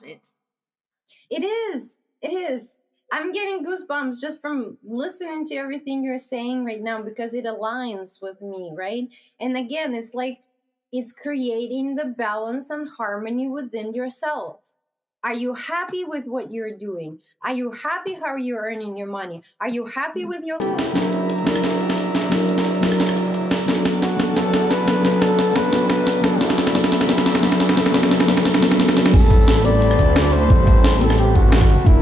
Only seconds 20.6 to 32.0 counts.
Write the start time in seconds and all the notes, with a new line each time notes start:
Already playing: G3 C4 E4 A4 G5 B5
20.61 F#1 G4, closed hi-hat, tambourine
20.78 E4 D5 E5 A#5, snare, closed hi-hat, tambourine
20.93 F#1 F#3 D4 E4, snare, closed hi-hat, tambourine
20.98 A#4
21.04 tambourine
21.13 closed hi-hat, tambourine
21.30 closed hi-hat, tambourine
21.38 closed hi-hat
21.44 F#1 F#3 D4 E4, snare, closed hi-hat, tambourine
21.49 A#4
21.56 cross-stick
21.64 snare, closed hi-hat, tambourine
21.81 A#1, closed hi-hat
21.90 cross-stick, snare, tambourine
21.98 closed hi-hat, tambourine
22.15 snare, closed hi-hat
22.29 F#1 F#3 D4 E4, snare, closed hi-hat, tambourine
22.34 A#4
22.41 tambourine
22.49 closed hi-hat, tambourine
22.58 cross-stick, snare
22.66 closed hi-hat, tambourine
22.75 closed hi-hat
22.81 F#1 F#3 D4 E4, snare, closed hi-hat, tambourine
22.85 A#4
22.92 cross-stick, closed hi-hat
23.00 snare, closed hi-hat, tambourine
23.09 cross-stick
23.17 E1, closed hi-hat
23.26 F#1, tambourine
23.34 closed hi-hat, tambourine
23.51 F#1, snare, closed hi-hat, tambourine
23.66 B1 F#3 B3 D4 F#5 A5, snare, closed hi-hat, tambourine
23.70 A4
23.77 tambourine
23.85 snare, closed hi-hat, tambourine
24.02 F#4, snare, closed hi-hat, tambourine
24.11 closed hi-hat
24.17 B1 F#3 B3 D4, snare, closed hi-hat, tambourine
24.21 A4
24.34 F#3 B3 D4 A4, snare, closed hi-hat, tambourine
24.38 A4
24.53 E2, snare, closed hi-hat
24.62 tambourine
24.70 B4, snare, closed hi-hat, tambourine
24.85 F#3 B3 D4, snare, closed hi-hat
24.90 A4
25.02 B1 F#3 B3 D4 B4, snare, closed hi-hat, tambourine
25.07 A4
25.14 tambourine
25.22 A4, snare, closed hi-hat, tambourine
25.39 snare, closed hi-hat, tambourine
25.48 closed hi-hat
25.53 B1 F#3 B3 D4 B4, snare, closed hi-hat, tambourine
25.58 A4
25.65 closed hi-hat
25.71 B1 F#3 B3 D4, snare, closed hi-hat, tambourine
25.75 A4
25.90 B4, snare, closed hi-hat
25.99 tambourine
26.07 B1, snare, closed hi-hat, tambourine
26.21 F#3 B3 D4 A4, snare, closed hi-hat, tambourine
26.26 A4
26.39 C2 F#3 B3 D4 E4 E5 B5, snare, closed hi-hat, tambourine
26.43 A4
26.50 snare, tambourine
26.58 snare, closed hi-hat, tambourine
26.67 snare
26.73 F#3 B3 D4, snare, closed hi-hat, tambourine
26.77 A4
26.84 snare, closed hi-hat
26.92 C2, snare, closed hi-hat, tambourine
27.01 snare
27.07 F#3 B3 D4, snare, closed hi-hat, tambourine
27.11 A4
27.18 snare
27.26 E2, snare, closed hi-hat
27.35 snare, tambourine
27.41 F#3 B3 D4, snare, closed hi-hat, tambourine
27.45 A4
27.52 snare
27.60 snare, closed hi-hat
27.69 snare
27.75 C2 F#3 B3 D4, snare, closed hi-hat, tambourine
27.79 A4
27.86 snare, tambourine
27.92 F#3 B3 D4, snare, closed hi-hat, tambourine
27.96 A4
28.03 snare
28.09 F#3 B3 D4, snare, closed hi-hat, tambourine
28.13 A4
28.20 snare, closed hi-hat
28.26 C2 F#3 B3 D4, snare, closed hi-hat, tambourine
28.30 A4
28.37 snare, closed hi-hat
28.43 F#3 B3 D4, snare, closed hi-hat, tambourine
28.47 A4
28.54 snare
28.60 F#3 B3 D4, snare, closed hi-hat
28.65 A4
28.71 snare, closed hi-hat, tambourine
28.78 F#3 B3 D4, snare, closed hi-hat, tambourine
28.82 A4
28.89 snare
28.95 G1 F#3 B3 D4, snare, closed hi-hat, tambourine
28.99 A4
29.06 snare, tambourine
29.11 A1 G3 C4 A4 C5 A5 B5, kick, closed hi-hat, crash
29.23 tambourine
29.31 kick, closed hi-hat, tambourine
29.48 snare, closed hi-hat
29.57 closed hi-hat
29.63 A1 G3 C4 E4 D5, closed hi-hat, tambourine
29.67 A4
29.82 closed hi-hat
29.91 cross-stick
29.99 D2, kick, closed hi-hat, tambourine
30.16 snare, closed hi-hat
30.33 C5, open hi-hat, tambourine
30.48 A1 G3 C4 E4, kick, closed hi-hat
30.52 A4
30.59 tambourine
30.67 kick, closed hi-hat, tambourine
30.84 snare, closed hi-hat
30.93 closed hi-hat
30.99 A1 G3 C4 E4 A4, closed hi-hat, tambourine
31.03 A4
31.10 cross-stick, snare
31.18 G4, closed hi-hat
31.35 G1 F#4, kick, closed hi-hat, tambourine
31.44 A1, tambourine
31.52 snare, closed hi-hat
31.61 kick, cross-stick
31.69 F#1 D5 E5 A5, open hi-hat, tambourine
31.84 F#1 F#3 D4 E4, kick, closed hi-hat
31.89 A#4
31.95 tambourine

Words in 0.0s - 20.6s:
it. It is. It is. I'm getting goosebumps just from listening to everything you're saying right now because it aligns with me, right? And again, it's like it's creating the balance and harmony within yourself. Are you happy with what you're doing? Are you happy how you're earning your money? Are you happy mm-hmm. with your